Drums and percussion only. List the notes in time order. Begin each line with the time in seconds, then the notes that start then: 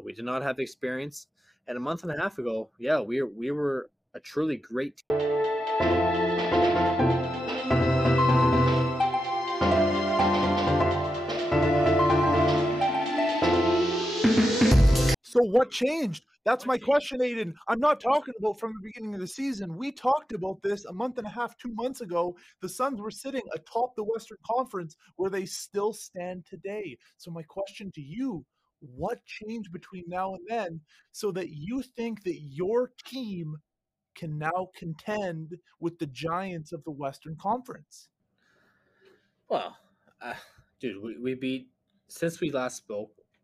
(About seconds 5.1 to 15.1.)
5.19 closed hi-hat
5.33 shaker
5.44 closed hi-hat, shaker
5.57 shaker
5.67 closed hi-hat, shaker
5.81 snare
5.90 closed hi-hat
6.14 closed hi-hat
6.28 closed hi-hat
6.38 snare, closed hi-hat
6.52 snare
6.62 snare, closed hi-hat
6.75 snare
6.86 closed hi-hat
7.10 closed hi-hat
7.23 closed hi-hat
7.33 closed hi-hat, shaker
7.47 snare
7.58 closed hi-hat, shaker
7.82 closed hi-hat
8.06 closed hi-hat
8.29 closed hi-hat
8.52 open hi-hat
8.66 snare
8.76 closed hi-hat, shaker
8.90 shaker
9.00 closed hi-hat
9.24 closed hi-hat, shaker
9.38 shaker
9.47 closed hi-hat, shaker
9.61 snare
9.71 closed hi-hat
9.94 closed hi-hat
10.09 closed hi-hat
10.19 snare, closed hi-hat
10.33 snare
10.42 closed hi-hat
10.56 snare
10.67 closed hi-hat, shaker
10.91 closed hi-hat
11.04 closed hi-hat
11.14 closed hi-hat, shaker
11.28 snare
11.39 closed hi-hat
11.62 closed hi-hat, shaker
11.76 shaker
11.86 closed hi-hat
12.10 closed hi-hat, shaker
12.24 shaker
12.34 open hi-hat
12.47 snare
12.57 closed hi-hat, shaker
12.71 shaker
12.81 closed hi-hat, shaker
13.06 closed hi-hat, shaker
13.19 shaker
13.29 closed hi-hat, shaker
13.42 snare
13.53 closed hi-hat, shaker
13.66 shaker
14.24 snare
14.37 snare
14.61 snare
14.71 kick, closed hi-hat, crash, tambourine, shaker
14.85 closed hi-hat, tambourine, shaker
14.95 closed hi-hat, open hi-hat, shaker
15.09 finger snap, snare, tambourine, shaker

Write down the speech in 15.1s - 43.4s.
So what changed? That's my question, Aiden. I'm not talking about from the beginning of the season. We talked about this a month and a half, two months ago. The Suns were sitting atop the Western Conference where they still stand today. So my question to you, what changed between now and then so that you think that your team can now contend with the giants of the Western Conference? Well, uh, dude, we, we beat since we last spoke